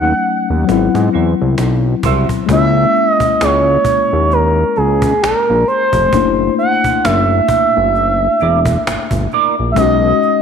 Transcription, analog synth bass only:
Already playing: D#2
0.50 D#2
0.69 G#1
0.95 G#2
1.15 E2
1.42 C2
1.60 B1
2.06 C2
2.50 C#2
3.42 C#2
4.13 D#2
4.78 C#2
5.24 A#1
5.50 A#1
5.94 F1
6.14 F#1
7.05 F#1
7.77 F#1
8.42 E1
8.89 G1
9.12 G1
9.59 A#1
9.78 B1

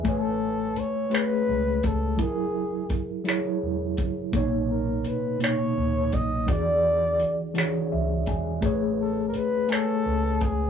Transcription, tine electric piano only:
0.04 A3 B4 G#5
0.08 C#5
1.10 A3 G#4 B4
1.15 C#5
2.17 F#3 E4 G#4
2.22 A#4
3.24 F#3 E4 G#4
3.29 C#5
4.32 B2 A#3 D#4
4.36 C#5
5.39 B2 A#3 D#4
5.44 C#5
6.47 E3 D4 F#4 G#4
6.52 D5
7.54 E3 D4 F#4 G#4
7.59 C#5
7.92 E5
8.28 G#5
8.61 A3 G#4 B4
8.66 C#5
9.68 A3 B4 G#5
9.73 C#5

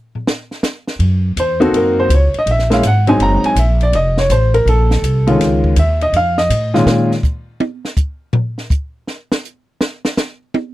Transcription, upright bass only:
0.99 F#2
1.36 E2
1.72 F#2
2.09 C#2
2.34 muted upright bass stroke
2.46 A#1
2.83 G#1
3.19 F#1
3.43 muted upright bass stroke
3.55 A#1
3.93 F1
4.29 A1
4.66 A#1
5.02 C2
5.39 C#2
5.76 D#2
6.12 F2
6.50 A2
6.86 A#2

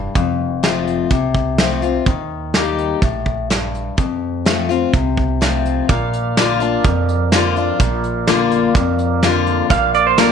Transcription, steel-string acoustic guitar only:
Already playing: G2
0.16 F2
0.63 F3 A3 C4 F4
1.11 C3
1.59 F3 A3 C4 F4
1.82 C4 F4
2.07 D#3
2.55 G3 A#3 D#4 G4
3.03 A2
3.50 G2
3.98 F2
4.45 F3 A3 C4 F4
4.69 C4 F4
4.94 C3
5.41 F3 A3 C4 F4
5.89 A#2
6.37 D3 A#3 D4 F4
6.60 D4 F4
6.85 F2
7.32 D3 A#3 D4 F4
7.57 D4 F4
7.80 A#2
8.28 D3 A#3 D4 F4
8.76 F2
9.23 D3 A#3 D4 F4
9.71 A#2
10.18 D3 A#3 D4 F4

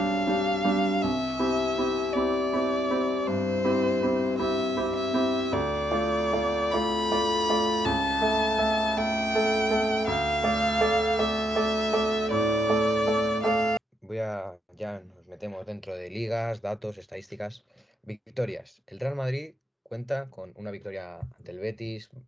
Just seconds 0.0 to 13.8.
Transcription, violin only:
Already playing: F5
1.02 E5
2.13 D5
3.27 C5
4.39 E5
4.96 E5
5.53 D5
6.72 B5
7.85 A5
8.97 G5
10.08 F5
11.20 E5
12.31 D5
13.43 F5

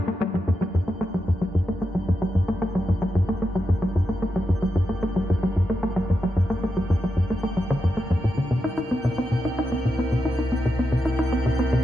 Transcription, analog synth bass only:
0.07 A#3
0.21 A#3
0.34 G3
0.47 G2
0.61 G3
0.74 G2
0.88 A#3
1.01 A#3
1.14 G3
1.28 G2
1.41 G3
1.55 G2
1.68 A#3
1.82 A#3
1.95 G3
2.08 G2
2.22 G3
2.35 G2
2.48 A#3
2.62 A#3
2.75 G3
2.88 G2
3.02 G3
3.15 G2
3.29 A#3
3.42 A#3
3.55 G3
3.69 G2
3.82 G3
3.96 G2
4.09 A#3
4.22 A#3
4.36 G3
4.49 G2
4.62 G3
4.75 G2
4.89 A#3
5.03 A#3
5.16 G3
5.30 G2
5.43 G3
5.56 G2
5.70 A#3
5.83 A#3
5.96 G3
6.10 G2
6.23 G3
6.36 G2
6.50 A#3
6.63 A#3
6.77 G3
6.90 G2
7.04 G3
7.17 G2
7.30 A#3
7.43 A#3
7.57 G3
7.70 D3
7.84 G2
7.97 A#3
8.10 G2
8.24 A#2
8.37 D3
8.51 C3
8.64 E4
8.77 E4
8.91 C4
9.04 C3
9.18 C4
9.32 C3
9.45 E4
9.58 E4
9.72 C4
9.85 C3
9.98 C4
10.12 C3
10.25 E4
10.39 E4
10.52 C4
10.65 C3
10.79 C4
10.92 C3
11.05 E4
11.19 E4
11.32 C4
11.46 C3
11.59 C4
11.73 C3

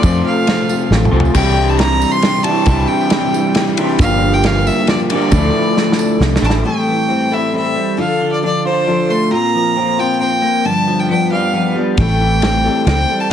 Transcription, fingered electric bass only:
0.03 F2
0.90 A1
1.12 C2
1.34 C2
2.67 C2
3.99 G1
5.32 D2
6.20 C2
6.42 A1
11.98 A1
12.86 C#2

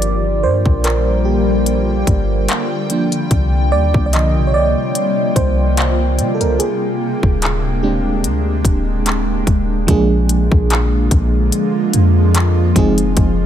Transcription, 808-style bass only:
Already playing: G1
0.44 G2
0.66 A#1
2.07 G1
3.31 C2
3.73 D#2
3.94 C2
4.36 A#1
4.55 C2
5.36 C2
6.19 C3
6.41 C2
7.23 D1
8.24 D2
8.65 D1
9.47 D1
9.88 A#1
10.52 A#1
11.11 A#1
11.94 F2
12.76 F1
13.17 F1

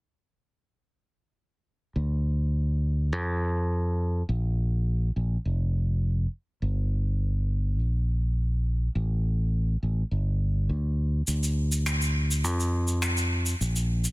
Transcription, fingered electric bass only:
1.96 D2
3.12 F2
4.29 A#1
5.16 A#1
5.45 F1
6.62 G1
7.79 A#1
8.95 A1
9.83 A1
10.11 G1
10.69 D2
11.28 D2
12.44 F2
13.61 A#1

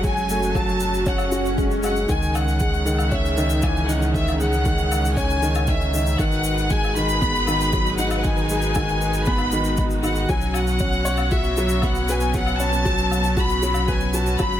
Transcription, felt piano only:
Already playing: F#3 G#3 A3 C#4 F#4
0.04 F#3
0.30 A3
0.55 F#3
1.06 C#4
1.32 F#4
1.57 G#3
1.82 G#3
2.09 D#3
2.60 G#3
2.85 D#3
3.12 C#4
3.37 D#3
3.63 E3
3.88 D#4
4.15 D#3
4.40 G#3
4.66 D#3
5.17 C#4
5.42 D#3
5.68 D#4
5.94 D#3
6.19 D#3
6.71 G#3
6.96 D#3
7.22 B3
7.48 D#3
7.73 F#3
7.99 D#4
8.25 D#3
8.50 G#3
8.76 D#3
9.27 B3
9.53 D#3
9.78 D#4
10.03 D#3
10.29 F#3
10.80 C#4
11.05 C#5
11.32 F#4
11.58 F#3
11.84 B3
12.09 B4
12.34 F#3
12.60 C#4
12.85 F#3
13.37 F#4
13.62 F#3
13.88 B4
14.14 F#3
14.40 F#3

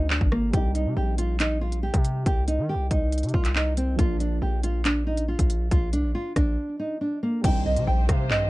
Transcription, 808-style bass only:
Already playing: D2
0.21 G#1
0.53 C2
0.86 C3
0.97 A#1
1.94 C3
2.26 C2
2.59 D#3
2.75 C2
2.91 C2
3.23 C3
3.34 C2
3.99 A#1
4.42 A#1
5.39 A#1
5.71 A#1
5.93 C2
6.04 A#1
6.36 A#1
7.44 C2
7.76 C3
7.87 A#1
8.09 C3
8.30 G2

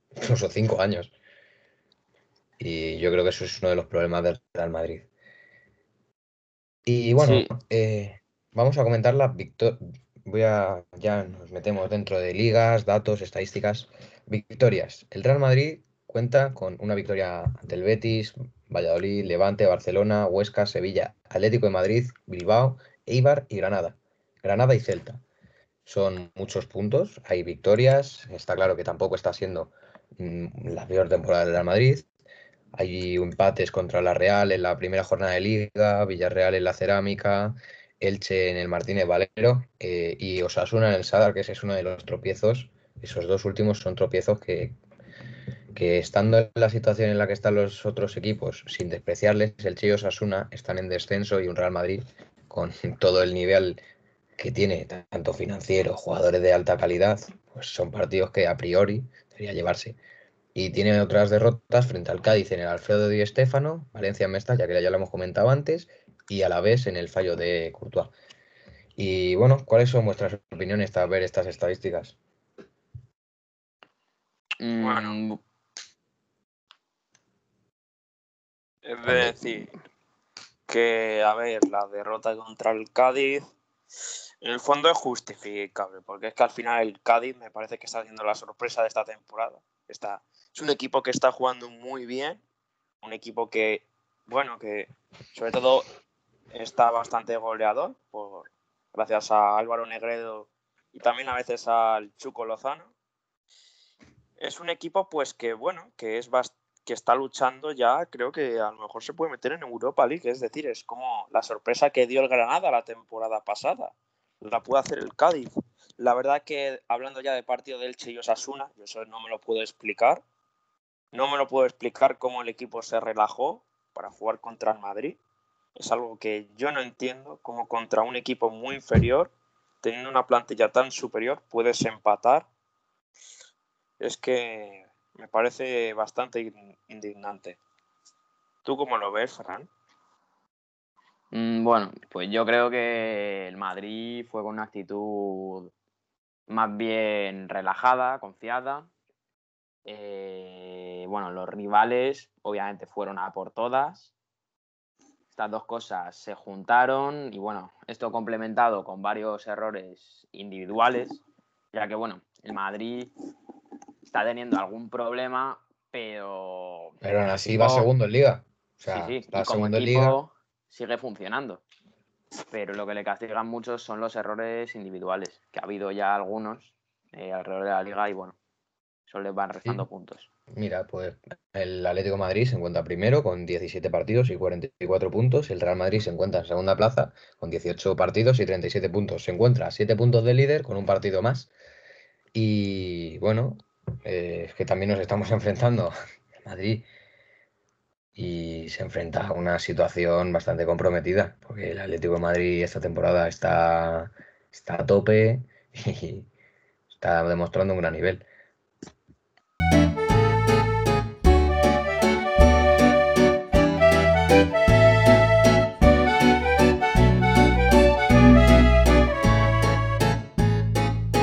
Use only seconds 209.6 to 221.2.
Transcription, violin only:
211.26 F#4
211.48 F#4
211.87 G4
212.01 A4
212.22 F#4
213.53 G4
213.77 G4
214.15 A4
214.30 B4
214.51 A4
215.82 F#4
216.05 A4
216.43 B4
216.57 D5
216.81 A4
216.98 A4
217.20 A4
217.57 B4
217.71 D5
217.97 A4
218.11 G#4
218.33 G#4
218.88 G#4
219.11 E4

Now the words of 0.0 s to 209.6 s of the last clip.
incluso 5 años. Y yo creo que eso es uno de los problemas del Real Madrid. Y bueno, eh, vamos a comentar las victorias. Voy a. Ya nos metemos dentro de ligas, datos, estadísticas. Victorias. El Real Madrid cuenta con una victoria ante el Betis, Valladolid, Levante, Barcelona, Huesca, Sevilla, Atlético de Madrid, Bilbao, Eibar y Granada. Granada y Celta. Son muchos puntos, hay victorias, está claro que tampoco está siendo mm, la peor temporada del Real Madrid. Hay empates contra la Real en la primera jornada de liga, Villarreal en la cerámica, Elche en el Martínez Valero eh, y Osasuna en el Sadar, que ese es uno de los tropiezos. Esos dos últimos son tropiezos que, estando en la situación en la que están los otros equipos, sin despreciarles, el Che y Osasuna están en descenso y un Real Madrid con todo el nivel que tiene, tanto financiero, jugadores de alta calidad, pues son partidos que a priori debería llevarse. Y tiene otras derrotas frente al Cádiz en el Alfredo Di Stéfano, Valencia en Mestalla, que ya lo hemos comentado antes, y a la vez en el fallo de Courtois. Y bueno, ¿cuáles son vuestras opiniones tras ver estas estadísticas? Bueno, Mm, es de decir que, a ver, la derrota contra el Cádiz, en el fondo es justificable, porque es que al final el Cádiz me parece que está haciendo la sorpresa de esta temporada. Está, es un equipo que está jugando muy bien, un equipo que, bueno, que sobre todo está bastante goleador, por, gracias a Álvaro Negredo y también a veces al Chuco Lozano. Es un equipo, pues que, bueno, que es bast- que está luchando ya, creo que a lo mejor se puede meter en Europa League, es decir, es como la sorpresa que dio el Granada la temporada pasada. La puede hacer el Cádiz. La verdad que hablando ya de partido del Elche y Osasuna, yo eso no me lo puedo explicar. No me lo puedo explicar cómo el equipo se relajó para jugar contra el Madrid. Es algo que yo no entiendo, cómo contra un equipo muy inferior, teniendo una plantilla tan superior, puedes empatar. Es que me parece bastante in- indignante. ¿Tú cómo lo ves, Fran? Mm, Bueno, pues yo creo que el Madrid fue con una actitud más bien relajada, confiada. Eh, bueno, los rivales obviamente fueron a por todas. Estas dos cosas se juntaron y bueno, esto complementado con varios errores individuales, ya que bueno, el Madrid está teniendo algún problema, pero Pero aún así va segundo en liga. O sea, sí, sí, como segundo en liga. sigue funcionando. Pero lo que le castigan mucho son los errores individuales, que ha habido ya algunos eh, alrededor de la liga y bueno, eso les van restando Sí. puntos. Mira, pues el Atlético de Madrid se encuentra primero con 17 partidos y 44 puntos. El Real Madrid se encuentra en segunda plaza con 18 partidos y 37 puntos. Se encuentra a 7 puntos de líder con un partido más. Y bueno, eh, es que también nos estamos enfrentando a Madrid y se enfrenta a una situación bastante comprometida, porque el Atlético de Madrid esta temporada está, está a tope y está demostrando un gran nivel.